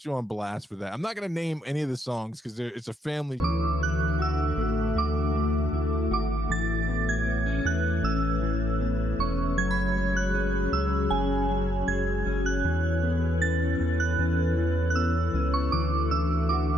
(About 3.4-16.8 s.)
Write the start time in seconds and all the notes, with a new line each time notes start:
3.41 D2 D3 E3 D4 F#4 A4 E5 D6
3.80 E4 F#6
4.19 F#4 E6
4.57 A1 A3
4.96 D2 F#4 D6
5.34 A3
5.72 D2 E4
6.11 G#1 F#4 D6
6.49 A1 E3 A3 B4 C#5 A6
6.88 B3
7.09 G#6
7.27 B3
7.46 C#4
7.65 E2 E3 F#6
8.03 A1 C#4 E6
8.42 E3
8.80 B3
9.18 E1 C#4 C#6
9.56 F#1 F#3 F#4 G#4 G#6
9.71 B5
9.95 G#3
10.16 F#6
10.34 C#4
10.72 C#2 F#3 E6
11.10 F#1 C#4 G#5
11.49 F#3
11.87 F#1 G#3 G#6
12.26 F#1 C#4
12.46 F#6
12.64 E2 E3 E4 A4 B4
13.03 B3
13.41 C#4 A6
13.80 E2 E3
14.00 F#6
14.19 E2 C#4
14.57 E3
14.90 F#6
14.95 B3 E6
15.34 C#2 C#4
15.54 C#6
15.72 D2 E3 D4 F#4 E5 D6
16.11 D4 E6
16.49 F#4 D6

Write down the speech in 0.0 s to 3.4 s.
you on blast for that. I'm not going to name any of the songs because it's a family